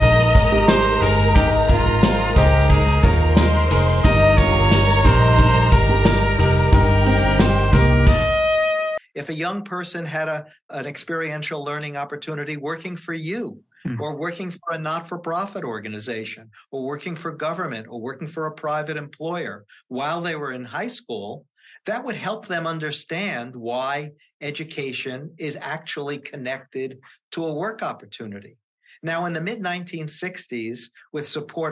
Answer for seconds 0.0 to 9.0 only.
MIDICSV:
0, 0, Header, 1, 8, 480
1, 0, Start_track
1, 0, Tempo, 671141
1, 970, Time_signature, 4, 2, 24, 8
1, 6420, End_track
2, 0, Start_track
2, 0, Title_t, "Violin section"
2, 0, Program_c, 0, 48
2, 0, Note_on_c, 0, 70, 77
2, 0, Note_on_c, 0, 82, 89
2, 2383, Note_off_c, 0, 82, 0
2, 2384, Note_off_c, 0, 70, 0
2, 2413, Note_on_c, 0, 84, 86
2, 2415, Note_on_c, 0, 72, 82
2, 2882, Note_off_c, 0, 84, 0
2, 2883, Note_off_c, 0, 72, 0
2, 2897, Note_on_c, 0, 70, 88
2, 2898, Note_on_c, 0, 82, 99
2, 4785, Note_off_c, 0, 70, 0
2, 4786, Note_off_c, 0, 82, 0
2, 4809, Note_on_c, 0, 67, 91
2, 4809, Note_on_c, 0, 79, 96
2, 5751, Note_off_c, 0, 67, 0
2, 5751, Note_off_c, 0, 79, 0
2, 6420, End_track
3, 0, Start_track
3, 0, Title_t, "Trumpet"
3, 0, Program_c, 1, 56
3, 0, Note_on_c, 1, 75, 114
3, 457, Note_off_c, 1, 75, 0
3, 487, Note_on_c, 1, 72, 97
3, 726, Note_on_c, 1, 70, 94
3, 736, Note_off_c, 1, 72, 0
3, 960, Note_off_c, 1, 70, 0
3, 964, Note_on_c, 1, 67, 92
3, 1073, Note_off_c, 1, 67, 0
3, 1204, Note_on_c, 1, 65, 92
3, 1658, Note_off_c, 1, 65, 0
3, 1693, Note_on_c, 1, 67, 85
3, 1932, Note_on_c, 1, 68, 86
3, 1943, Note_off_c, 1, 67, 0
3, 2173, Note_on_c, 1, 70, 75
3, 2184, Note_off_c, 1, 68, 0
3, 2652, Note_off_c, 1, 70, 0
3, 2891, Note_on_c, 1, 75, 107
3, 3130, Note_on_c, 1, 73, 105
3, 3140, Note_off_c, 1, 75, 0
3, 3612, Note_on_c, 1, 72, 103
3, 3623, Note_off_c, 1, 73, 0
3, 4085, Note_off_c, 1, 72, 0
3, 4089, Note_on_c, 1, 70, 84
3, 4781, Note_off_c, 1, 70, 0
3, 4814, Note_on_c, 1, 70, 89
3, 5295, Note_on_c, 1, 72, 89
3, 5306, Note_off_c, 1, 70, 0
3, 5529, Note_on_c, 1, 70, 82
3, 5540, Note_off_c, 1, 72, 0
3, 5776, Note_on_c, 1, 75, 92
3, 5786, Note_off_c, 1, 70, 0
3, 6420, Note_off_c, 1, 75, 0
3, 6420, End_track
4, 0, Start_track
4, 0, Title_t, "Grand piano"
4, 0, Program_c, 2, 0
4, 0, Control_c, 2, 64, 127
4, 0, Note_on_c, 2, 44, 58
4, 0, Note_on_c, 2, 63, 94
4, 0, Note_on_c, 2, 68, 83
4, 0, Note_on_c, 2, 70, 110
4, 5, Note_off_c, 2, 63, 0
4, 5, Note_on_c, 2, 63, 64
4, 12, Note_off_c, 2, 68, 0
4, 12, Note_on_c, 2, 68, 63
4, 15, Note_off_c, 2, 70, 0
4, 15, Note_on_c, 2, 70, 81
4, 201, Note_off_c, 2, 63, 0
4, 205, Note_off_c, 2, 68, 0
4, 206, Note_off_c, 2, 70, 0
4, 248, Note_on_c, 2, 63, 69
4, 249, Note_on_c, 2, 68, 59
4, 255, Note_on_c, 2, 73, 76
4, 443, Note_off_c, 2, 63, 0
4, 444, Note_off_c, 2, 68, 0
4, 446, Note_off_c, 2, 73, 0
4, 487, Note_on_c, 2, 63, 71
4, 493, Note_on_c, 2, 68, 65
4, 497, Note_on_c, 2, 72, 76
4, 682, Note_off_c, 2, 63, 0
4, 685, Note_off_c, 2, 68, 0
4, 688, Note_off_c, 2, 72, 0
4, 732, Note_on_c, 2, 63, 98
4, 733, Note_on_c, 2, 68, 89
4, 738, Note_on_c, 2, 70, 101
4, 925, Note_off_c, 2, 63, 0
4, 925, Note_off_c, 2, 68, 0
4, 928, Note_off_c, 2, 70, 0
4, 968, Note_on_c, 2, 63, 101
4, 972, Note_off_c, 2, 44, 0
4, 972, Note_on_c, 2, 44, 66
4, 972, Note_on_c, 2, 68, 91
4, 977, Note_on_c, 2, 70, 101
4, 1163, Note_off_c, 2, 63, 0
4, 1165, Note_off_c, 2, 68, 0
4, 1167, Note_off_c, 2, 70, 0
4, 1209, Note_on_c, 2, 63, 70
4, 1217, Note_on_c, 2, 70, 74
4, 1403, Note_off_c, 2, 63, 0
4, 1408, Note_off_c, 2, 70, 0
4, 1451, Note_on_c, 2, 63, 71
4, 1455, Note_on_c, 2, 68, 65
4, 1459, Note_on_c, 2, 72, 84
4, 1644, Note_off_c, 2, 63, 0
4, 1646, Note_off_c, 2, 68, 0
4, 1649, Note_off_c, 2, 72, 0
4, 1662, Note_off_c, 2, 44, 0
4, 1688, Note_on_c, 2, 63, 98
4, 1692, Note_on_c, 2, 68, 89
4, 1698, Note_on_c, 2, 72, 109
4, 1883, Note_off_c, 2, 63, 0
4, 1885, Note_off_c, 2, 68, 0
4, 1888, Note_off_c, 2, 72, 0
4, 1930, Note_on_c, 2, 63, 73
4, 1935, Note_on_c, 2, 68, 64
4, 1940, Note_on_c, 2, 70, 76
4, 2124, Note_off_c, 2, 63, 0
4, 2127, Note_off_c, 2, 68, 0
4, 2129, Note_off_c, 2, 70, 0
4, 2172, Note_on_c, 2, 63, 67
4, 2178, Note_on_c, 2, 68, 67
4, 2181, Note_on_c, 2, 73, 74
4, 2365, Note_off_c, 2, 63, 0
4, 2368, Note_off_c, 2, 68, 0
4, 2370, Note_off_c, 2, 73, 0
4, 2413, Note_on_c, 2, 63, 77
4, 2416, Note_on_c, 2, 68, 67
4, 2422, Note_on_c, 2, 70, 76
4, 2606, Note_off_c, 2, 63, 0
4, 2608, Note_off_c, 2, 68, 0
4, 2610, Note_off_c, 2, 70, 0
4, 2652, Note_on_c, 2, 63, 95
4, 2655, Note_on_c, 2, 68, 90
4, 2658, Note_on_c, 2, 70, 108
4, 2845, Note_off_c, 2, 63, 0
4, 2847, Note_off_c, 2, 68, 0
4, 2848, Note_off_c, 2, 70, 0
4, 2891, Note_on_c, 2, 63, 102
4, 2898, Note_on_c, 2, 43, 66
4, 2898, Note_on_c, 2, 67, 91
4, 2900, Control_c, 2, 64, 0
4, 2903, Note_on_c, 2, 70, 112
4, 3039, Control_c, 2, 64, 127
4, 3085, Note_off_c, 2, 63, 0
4, 3088, Note_off_c, 2, 67, 0
4, 3091, Note_off_c, 2, 70, 0
4, 3130, Note_on_c, 2, 63, 66
4, 3135, Note_on_c, 2, 67, 67
4, 3140, Note_on_c, 2, 70, 79
4, 3325, Note_off_c, 2, 63, 0
4, 3327, Note_off_c, 2, 67, 0
4, 3330, Note_off_c, 2, 70, 0
4, 3371, Note_on_c, 2, 63, 77
4, 3374, Note_on_c, 2, 67, 72
4, 3379, Note_on_c, 2, 70, 83
4, 3565, Note_off_c, 2, 63, 0
4, 3566, Note_off_c, 2, 67, 0
4, 3569, Note_off_c, 2, 70, 0
4, 3586, Note_off_c, 2, 43, 0
4, 3607, Note_on_c, 2, 63, 106
4, 3612, Note_on_c, 2, 67, 96
4, 3619, Note_on_c, 2, 70, 119
4, 3803, Note_off_c, 2, 63, 0
4, 3805, Note_off_c, 2, 67, 0
4, 3809, Note_off_c, 2, 70, 0
4, 3843, Note_on_c, 2, 63, 73
4, 3847, Note_on_c, 2, 67, 67
4, 3853, Note_on_c, 2, 72, 83
4, 4041, Note_off_c, 2, 63, 0
4, 4043, Note_off_c, 2, 67, 0
4, 4046, Note_off_c, 2, 72, 0
4, 4088, Note_on_c, 2, 63, 71
4, 4093, Note_on_c, 2, 67, 66
4, 4099, Note_on_c, 2, 70, 77
4, 4283, Note_off_c, 2, 63, 0
4, 4286, Note_off_c, 2, 67, 0
4, 4289, Note_off_c, 2, 70, 0
4, 4326, Note_on_c, 2, 63, 78
4, 4328, Note_on_c, 2, 67, 65
4, 4332, Note_on_c, 2, 70, 80
4, 4522, Note_off_c, 2, 63, 0
4, 4524, Note_off_c, 2, 67, 0
4, 4526, Note_off_c, 2, 70, 0
4, 4565, Note_on_c, 2, 63, 89
4, 4570, Note_on_c, 2, 67, 91
4, 4573, Note_on_c, 2, 70, 101
4, 4762, Note_off_c, 2, 63, 0
4, 4765, Note_off_c, 2, 67, 0
4, 4766, Note_off_c, 2, 70, 0
4, 4808, Note_on_c, 2, 63, 98
4, 4814, Note_on_c, 2, 67, 86
4, 4815, Note_on_c, 2, 43, 69
4, 4819, Note_on_c, 2, 70, 115
4, 5004, Note_off_c, 2, 63, 0
4, 5006, Note_off_c, 2, 67, 0
4, 5009, Note_off_c, 2, 70, 0
4, 5046, Note_on_c, 2, 63, 76
4, 5052, Note_on_c, 2, 67, 62
4, 5057, Note_on_c, 2, 70, 72
4, 5242, Note_off_c, 2, 63, 0
4, 5245, Note_off_c, 2, 67, 0
4, 5248, Note_off_c, 2, 70, 0
4, 5290, Note_on_c, 2, 63, 72
4, 5294, Note_on_c, 2, 67, 65
4, 5299, Note_on_c, 2, 70, 77
4, 5484, Note_off_c, 2, 63, 0
4, 5487, Note_off_c, 2, 67, 0
4, 5489, Note_off_c, 2, 70, 0
4, 5504, Note_off_c, 2, 43, 0
4, 5527, Note_on_c, 2, 63, 94
4, 5531, Note_on_c, 2, 67, 86
4, 5536, Note_on_c, 2, 70, 110
4, 5723, Note_off_c, 2, 63, 0
4, 5725, Note_off_c, 2, 67, 0
4, 5727, Note_off_c, 2, 70, 0
4, 5781, Control_c, 2, 64, 0
4, 6420, End_track
5, 0, Start_track
5, 0, Title_t, "Steel-string acoustic guitar"
5, 0, Program_c, 3, 25
5, 10, Note_on_c, 3, 63, 77
5, 124, Note_off_c, 3, 63, 0
5, 373, Note_on_c, 3, 67, 81
5, 599, Note_off_c, 3, 67, 0
5, 972, Note_on_c, 3, 63, 88
5, 1199, Note_off_c, 3, 63, 0
5, 1211, Note_on_c, 3, 65, 80
5, 1439, Note_off_c, 3, 65, 0
5, 1695, Note_on_c, 3, 63, 85
5, 1920, Note_off_c, 3, 63, 0
5, 2176, Note_on_c, 3, 65, 67
5, 2512, Note_off_c, 3, 65, 0
5, 2894, Note_on_c, 3, 63, 99
5, 3120, Note_off_c, 3, 63, 0
5, 3134, Note_on_c, 3, 65, 80
5, 3360, Note_off_c, 3, 65, 0
5, 3615, Note_on_c, 3, 63, 82
5, 3841, Note_off_c, 3, 63, 0
5, 3851, Note_on_c, 3, 63, 78
5, 3965, Note_off_c, 3, 63, 0
5, 4214, Note_on_c, 3, 67, 80
5, 4440, Note_off_c, 3, 67, 0
5, 4815, Note_on_c, 3, 63, 82
5, 5041, Note_off_c, 3, 63, 0
5, 5053, Note_on_c, 3, 60, 82
5, 5280, Note_off_c, 3, 60, 0
5, 5532, Note_on_c, 3, 58, 79
5, 5760, Note_off_c, 3, 58, 0
5, 6420, End_track
6, 0, Start_track
6, 0, Title_t, "Analog synth pad"
6, 0, Program_c, 4, 89
6, 0, Note_on_c, 4, 56, 77
6, 0, Note_on_c, 4, 63, 73
6, 0, Note_on_c, 4, 70, 90
6, 2860, Note_off_c, 4, 56, 0
6, 2888, Note_on_c, 4, 55, 85
6, 5739, Note_off_c, 4, 63, 0
6, 5741, Note_off_c, 4, 55, 0
6, 5741, Note_off_c, 4, 70, 0
6, 6420, End_track
7, 0, Start_track
7, 0, Title_t, "Fingered electric bass"
7, 0, Program_c, 5, 33
7, 0, Note_on_c, 5, 34, 83
7, 221, Note_off_c, 5, 34, 0
7, 252, Note_on_c, 5, 32, 97
7, 702, Note_off_c, 5, 32, 0
7, 729, Note_on_c, 5, 31, 96
7, 952, Note_off_c, 5, 31, 0
7, 973, Note_on_c, 5, 32, 99
7, 1306, Note_off_c, 5, 32, 0
7, 1328, Note_on_c, 5, 32, 98
7, 1664, Note_off_c, 5, 32, 0
7, 1691, Note_on_c, 5, 37, 78
7, 2142, Note_off_c, 5, 37, 0
7, 2171, Note_on_c, 5, 39, 91
7, 2622, Note_off_c, 5, 39, 0
7, 2651, Note_on_c, 5, 29, 91
7, 2874, Note_off_c, 5, 29, 0
7, 2892, Note_on_c, 5, 31, 107
7, 3226, Note_off_c, 5, 31, 0
7, 3252, Note_on_c, 5, 31, 98
7, 3586, Note_off_c, 5, 31, 0
7, 3614, Note_on_c, 5, 34, 83
7, 4064, Note_off_c, 5, 34, 0
7, 4092, Note_on_c, 5, 31, 90
7, 4543, Note_off_c, 5, 31, 0
7, 4570, Note_on_c, 5, 29, 89
7, 4794, Note_off_c, 5, 29, 0
7, 4812, Note_on_c, 5, 31, 102
7, 5146, Note_off_c, 5, 31, 0
7, 5171, Note_on_c, 5, 31, 91
7, 5506, Note_off_c, 5, 31, 0
7, 5528, Note_on_c, 5, 36, 92
7, 5752, Note_off_c, 5, 36, 0
7, 6420, End_track
8, 0, Start_track
8, 0, Title_t, "Drums"
8, 11, Note_on_c, 9, 36, 83
8, 12, Note_on_c, 9, 54, 30
8, 16, Note_on_c, 9, 51, 60
8, 83, Note_off_c, 9, 36, 0
8, 83, Note_off_c, 9, 54, 0
8, 87, Note_off_c, 9, 51, 0
8, 135, Note_on_c, 9, 38, 31
8, 207, Note_off_c, 9, 38, 0
8, 251, Note_on_c, 9, 36, 94
8, 251, Note_on_c, 9, 51, 54
8, 256, Note_on_c, 9, 54, 46
8, 322, Note_off_c, 9, 36, 0
8, 323, Note_off_c, 9, 51, 0
8, 328, Note_off_c, 9, 54, 0
8, 488, Note_on_c, 9, 38, 119
8, 489, Note_on_c, 9, 54, 84
8, 491, Note_on_c, 9, 51, 72
8, 560, Note_off_c, 9, 38, 0
8, 560, Note_off_c, 9, 54, 0
8, 562, Note_off_c, 9, 51, 0
8, 735, Note_on_c, 9, 46, 75
8, 735, Note_on_c, 9, 51, 61
8, 737, Note_on_c, 9, 54, 33
8, 806, Note_off_c, 9, 46, 0
8, 806, Note_off_c, 9, 51, 0
8, 808, Note_off_c, 9, 54, 0
8, 971, Note_on_c, 9, 36, 112
8, 971, Note_on_c, 9, 44, 63
8, 971, Note_on_c, 9, 51, 75
8, 974, Note_on_c, 9, 54, 49
8, 1042, Note_off_c, 9, 44, 0
8, 1042, Note_off_c, 9, 51, 0
8, 1043, Note_off_c, 9, 36, 0
8, 1046, Note_off_c, 9, 54, 0
8, 1211, Note_on_c, 9, 36, 95
8, 1212, Note_on_c, 9, 54, 51
8, 1213, Note_on_c, 9, 51, 48
8, 1283, Note_off_c, 9, 36, 0
8, 1284, Note_off_c, 9, 54, 0
8, 1285, Note_off_c, 9, 51, 0
8, 1451, Note_on_c, 9, 38, 110
8, 1454, Note_on_c, 9, 54, 88
8, 1455, Note_on_c, 9, 51, 75
8, 1523, Note_off_c, 9, 38, 0
8, 1525, Note_off_c, 9, 54, 0
8, 1526, Note_off_c, 9, 51, 0
8, 1690, Note_on_c, 9, 36, 98
8, 1690, Note_on_c, 9, 51, 64
8, 1694, Note_on_c, 9, 54, 53
8, 1761, Note_off_c, 9, 36, 0
8, 1761, Note_off_c, 9, 51, 0
8, 1766, Note_off_c, 9, 54, 0
8, 1930, Note_on_c, 9, 51, 58
8, 1931, Note_on_c, 9, 36, 80
8, 1939, Note_on_c, 9, 54, 30
8, 2002, Note_off_c, 9, 36, 0
8, 2002, Note_off_c, 9, 51, 0
8, 2010, Note_off_c, 9, 54, 0
8, 2052, Note_on_c, 9, 38, 29
8, 2124, Note_off_c, 9, 38, 0
8, 2168, Note_on_c, 9, 51, 57
8, 2171, Note_on_c, 9, 36, 95
8, 2176, Note_on_c, 9, 54, 46
8, 2240, Note_off_c, 9, 51, 0
8, 2243, Note_off_c, 9, 36, 0
8, 2248, Note_off_c, 9, 54, 0
8, 2408, Note_on_c, 9, 38, 113
8, 2410, Note_on_c, 9, 51, 73
8, 2416, Note_on_c, 9, 54, 86
8, 2479, Note_off_c, 9, 38, 0
8, 2482, Note_off_c, 9, 51, 0
8, 2487, Note_off_c, 9, 54, 0
8, 2652, Note_on_c, 9, 46, 81
8, 2652, Note_on_c, 9, 51, 64
8, 2657, Note_on_c, 9, 54, 32
8, 2724, Note_off_c, 9, 46, 0
8, 2724, Note_off_c, 9, 51, 0
8, 2729, Note_off_c, 9, 54, 0
8, 2893, Note_on_c, 9, 36, 109
8, 2894, Note_on_c, 9, 44, 59
8, 2894, Note_on_c, 9, 51, 78
8, 2898, Note_on_c, 9, 54, 50
8, 2965, Note_off_c, 9, 36, 0
8, 2965, Note_off_c, 9, 44, 0
8, 2965, Note_off_c, 9, 51, 0
8, 2969, Note_off_c, 9, 54, 0
8, 3133, Note_on_c, 9, 36, 85
8, 3135, Note_on_c, 9, 51, 46
8, 3135, Note_on_c, 9, 54, 47
8, 3205, Note_off_c, 9, 36, 0
8, 3206, Note_off_c, 9, 54, 0
8, 3207, Note_off_c, 9, 51, 0
8, 3372, Note_on_c, 9, 38, 99
8, 3373, Note_on_c, 9, 54, 87
8, 3376, Note_on_c, 9, 51, 77
8, 3444, Note_off_c, 9, 38, 0
8, 3444, Note_off_c, 9, 54, 0
8, 3447, Note_off_c, 9, 51, 0
8, 3612, Note_on_c, 9, 36, 89
8, 3615, Note_on_c, 9, 51, 68
8, 3616, Note_on_c, 9, 54, 50
8, 3683, Note_off_c, 9, 36, 0
8, 3686, Note_off_c, 9, 51, 0
8, 3688, Note_off_c, 9, 54, 0
8, 3852, Note_on_c, 9, 36, 81
8, 3854, Note_on_c, 9, 54, 31
8, 3855, Note_on_c, 9, 51, 66
8, 3924, Note_off_c, 9, 36, 0
8, 3925, Note_off_c, 9, 54, 0
8, 3927, Note_off_c, 9, 51, 0
8, 4089, Note_on_c, 9, 51, 58
8, 4092, Note_on_c, 9, 36, 93
8, 4096, Note_on_c, 9, 54, 44
8, 4161, Note_off_c, 9, 51, 0
8, 4163, Note_off_c, 9, 36, 0
8, 4168, Note_off_c, 9, 54, 0
8, 4329, Note_on_c, 9, 38, 109
8, 4330, Note_on_c, 9, 54, 81
8, 4331, Note_on_c, 9, 51, 74
8, 4400, Note_off_c, 9, 38, 0
8, 4401, Note_off_c, 9, 54, 0
8, 4402, Note_off_c, 9, 51, 0
8, 4574, Note_on_c, 9, 46, 77
8, 4574, Note_on_c, 9, 51, 62
8, 4645, Note_off_c, 9, 46, 0
8, 4645, Note_off_c, 9, 51, 0
8, 4809, Note_on_c, 9, 44, 62
8, 4809, Note_on_c, 9, 51, 77
8, 4811, Note_on_c, 9, 36, 113
8, 4816, Note_on_c, 9, 54, 49
8, 4880, Note_off_c, 9, 44, 0
8, 4880, Note_off_c, 9, 51, 0
8, 4882, Note_off_c, 9, 36, 0
8, 4888, Note_off_c, 9, 54, 0
8, 5051, Note_on_c, 9, 51, 45
8, 5055, Note_on_c, 9, 54, 50
8, 5122, Note_off_c, 9, 51, 0
8, 5126, Note_off_c, 9, 54, 0
8, 5289, Note_on_c, 9, 38, 106
8, 5292, Note_on_c, 9, 51, 78
8, 5297, Note_on_c, 9, 54, 89
8, 5360, Note_off_c, 9, 38, 0
8, 5363, Note_off_c, 9, 51, 0
8, 5368, Note_off_c, 9, 54, 0
8, 5529, Note_on_c, 9, 36, 90
8, 5529, Note_on_c, 9, 51, 65
8, 5537, Note_on_c, 9, 54, 51
8, 5600, Note_off_c, 9, 36, 0
8, 5601, Note_off_c, 9, 51, 0
8, 5608, Note_off_c, 9, 54, 0
8, 5768, Note_on_c, 9, 49, 83
8, 5770, Note_on_c, 9, 36, 104
8, 5840, Note_off_c, 9, 49, 0
8, 5842, Note_off_c, 9, 36, 0
8, 6420, End_track
0, 0, End_of_file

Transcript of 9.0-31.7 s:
If a young person had a, an experiential learning opportunity working for you, mm-hmm. or working for a not for profit organization, or working for government, or working for a private employer while they were in high school, that would help them understand why education is actually connected to a work opportunity. Now, in the mid 1960s, with support